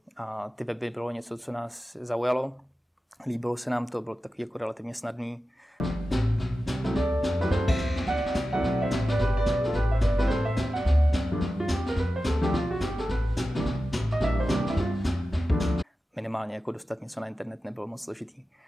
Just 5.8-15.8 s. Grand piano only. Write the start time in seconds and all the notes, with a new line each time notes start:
6.84 F#3 A3 C4 E4
6.96 A4 D5
7.41 F#3 A3 C4 E4 G4 B4
7.51 A4 C5
7.69 C5 E5
8.08 D5 F#5
8.53 F#3 A3 C4 E4 D5 F#5
8.82 C5 E5
9.09 B4 D5
9.21 G4 B4
9.37 B4 D5
9.59 G#4
9.65 F4 A4
9.75 G4 B4
9.91 C5 E5
10.02 B4 D5
10.18 G3 B3 C4 E4 G4 B4
10.27 A4 C5
10.45 C5 E5
10.73 D5 F#5
11.32 G2 F3 A3 B3 D4
11.60 F4
11.72 G4
11.88 A#4
11.99 B4
12.16 C5
12.27 A4
12.41 F3 A3 B3 D4 G4
12.54 F4
12.71 F#4
12.82 G4
12.99 A4
13.11 B4
13.56 E3 G3 A#3 D4
14.12 D#5
14.21 E3 G3 A#3 D4 E5
14.40 C5
14.48 E3 G3 A#3 D4 G4
14.70 E4
14.80 F4
15.50 F3 A3 B3 D4